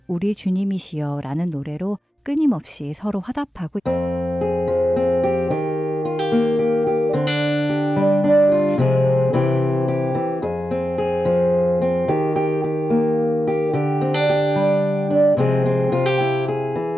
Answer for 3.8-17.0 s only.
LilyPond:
\new Staff \with { instrumentName = "Steel-string acoustic guitar" } { \time 3/4 \key f \minor \tempo 4 = 109 << { c'4 aes'4 c'8 g'8 | g'4 f'16 g'8. g'8 g'8 | c'16 d'8. g'4 d'8 f'8 | <f aes c' aes'>4 <e c' e' g'>4 g'4 |
aes'8 c'8 aes'4. c'8 | g'8 g'8 g'4. g'8 | g'8 c'16 d'16 g'4. d'8 | <f aes c' aes'>8 c'8 f'16 g'16 e'8 aes'4 | } \\ { f,4. f4. | ees4. bes4. | d4. g4. | c4 c4. e8 |
f,4. f4. | ees4. bes4. | d4. g4. | c4 c4. e8 | } >> }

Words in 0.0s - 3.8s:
우리 주님이시여 라는 노래로 끊임없이 서로 화답하고